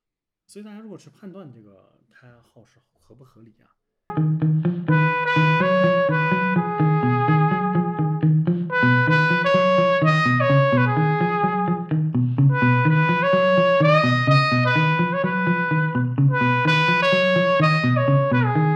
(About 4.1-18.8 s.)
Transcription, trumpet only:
4.90 B4
5.26 B4
5.62 C#5
6.10 B4
6.57 G#4
8.72 B4
9.09 B4
9.45 C#5
10.04 D#5
10.40 C#5
10.77 B4
10.87 G#4
12.52 B4
12.89 B4
13.23 C#5
13.83 D#5
14.30 D#5
14.66 B4
15.13 C#5
15.25 B4
16.31 B4
16.67 B4
17.02 C#5
17.62 D#5
17.97 C#5
18.32 B4
18.45 G#4

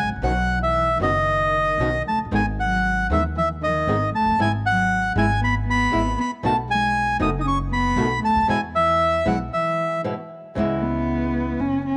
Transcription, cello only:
0.24 F#3
0.61 E3
1.00 D#3
2.07 A3
2.33 G#3
2.59 F#3
3.10 E3
3.36 E3
3.62 D#3
4.14 A3
4.39 G#3
4.66 F#3
5.16 G#3
5.41 B3
5.66 B3
6.18 B3
6.43 A3
6.68 G#3
7.20 D#4
7.38 D#4
7.44 C#4
7.70 B3
8.21 A3
8.47 G#3
8.73 E3
9.25 F#3
9.51 E3
10.56 G#3
10.81 B3
11.60 C#4
11.85 C#4

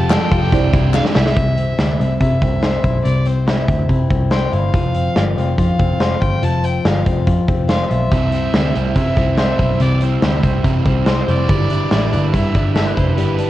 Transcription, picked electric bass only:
Already playing: F1
0.32 F1
0.52 C2
0.73 C2
1.16 C2
1.37 C2
1.79 D2
2.00 C2
2.21 C3
2.42 C2
2.84 B1
3.06 C2
3.69 D2
3.89 C3
4.11 C2
4.53 G1
4.74 F1
5.16 G1
5.37 F1
5.58 F2
5.79 F1
6.22 G1
6.43 F1
6.85 G1
7.07 F1
7.27 F2
7.49 F1
7.91 B1
8.12 C2
8.54 D2
8.75 C2
8.96 C3
9.17 C2
9.59 B1
9.80 C2
10.22 D2
10.43 C2
10.64 C3
10.86 C2
11.28 F1
11.49 G1
11.92 A1
12.13 G1
12.33 G2
12.55 G1
12.97 F1
13.19 G1

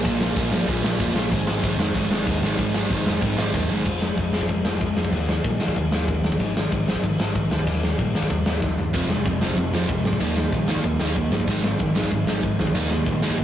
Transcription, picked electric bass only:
0.04 A#1
0.36 A#1
0.51 G#1
0.68 A#1
0.83 A#1
1.00 F1
1.15 A#1
1.32 G#1
1.64 G#1
1.78 F1
1.95 G#1
2.10 G#1
2.26 D#2
2.42 G#1
2.58 G#1
2.90 G#1
3.05 F1
3.22 G#1
3.38 G#1
3.54 D#2
3.69 G1
3.85 F1
4.17 F1
4.32 F1
4.49 F1
4.64 F1
4.80 F1
4.95 F2
5.12 D#2
5.45 A#2
5.60 D#3
5.76 D#2
5.91 D#2
6.08 D#2
6.22 D#2
6.40 G#1
6.71 G#1
6.86 G#1
7.03 G#1
7.19 G#1
7.35 G#1
7.51 D2
7.67 D#2
7.98 A#2
8.14 D#3
8.30 D#2
8.46 D#2
8.62 D#2
8.78 G2
8.94 F1
9.25 F1
9.41 F1
9.57 F1
9.72 F1
9.88 F1
10.04 G#1
10.20 D#2
10.52 A#2
10.68 D#3
10.84 D#2
11.00 D#2
11.15 D#2
11.31 G1
11.48 G#1
11.79 G#1
11.95 G#1
12.11 G#1
12.26 G#1
12.43 G#1
12.59 C2
12.74 D#2
13.06 A#2
13.22 D#3
13.38 D#2

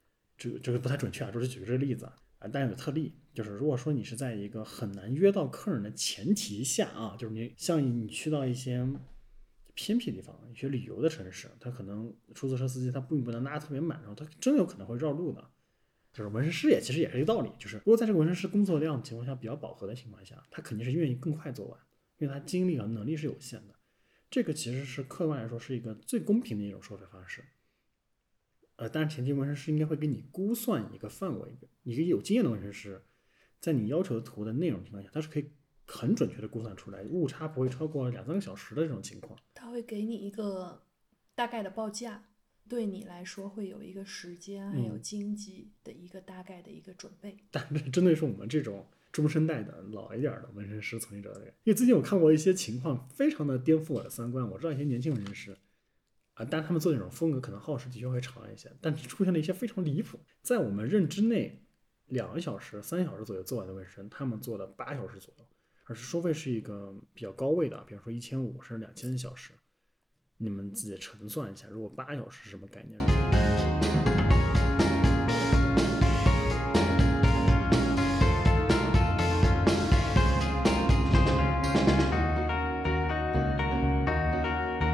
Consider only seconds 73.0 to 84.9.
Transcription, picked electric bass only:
73.08 C#2
73.32 G#2
73.57 D#2
74.05 G#1
74.30 A#1
74.79 F2
75.04 A#2
75.28 A#2
75.52 A#1
76.01 G#1
76.26 A#1
76.74 F2
76.99 A#2
77.23 A#2
77.48 A#1
77.72 A#1
77.97 F#1
78.21 F1
78.70 C2
78.94 F2
79.19 F2
79.43 F1
79.91 C2
80.16 C#2
80.65 G#1
80.89 C#2
81.13 C#3
81.38 C#2
81.63 C#2
81.87 C#2
82.12 D#2
82.85 D#2
83.34 C#2
83.83 C#2
84.07 D#2
84.81 D#2

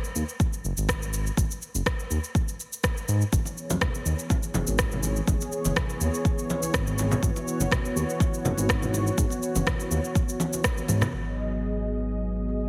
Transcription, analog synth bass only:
0.15 D#2
0.64 F#1
0.77 G#1
1.37 G#1
1.75 F#1
2.10 D#2
3.08 G#2
3.32 G#1
3.70 F#1
4.06 D#2
4.54 F#1
4.68 G#1
5.28 G#1
5.65 F#1
6.01 D#2
6.74 G#1
7.23 G#1
7.60 F#1
7.96 D#2
8.44 F#1
8.57 G#1
9.18 G#1
9.55 F#1
9.91 D#2
10.89 G#2
11.13 G#1

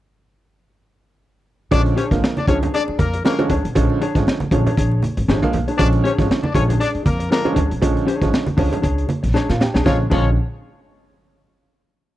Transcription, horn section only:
1.72 D4 D5
1.97 C#4 C#5
2.36 D4 D5
2.48 C#4 C#5
2.73 D4 D5
2.98 A#3 A#4
3.25 A#3 A#4
5.78 D4 D5
6.04 C#4 C#5
6.43 D4 D5
6.54 C#4 C#5
6.80 D4 D5
7.06 A#3 A#4
7.31 A#3 A#4
9.86 G#3 F4 C#5
10.12 G#3 F4 C#5

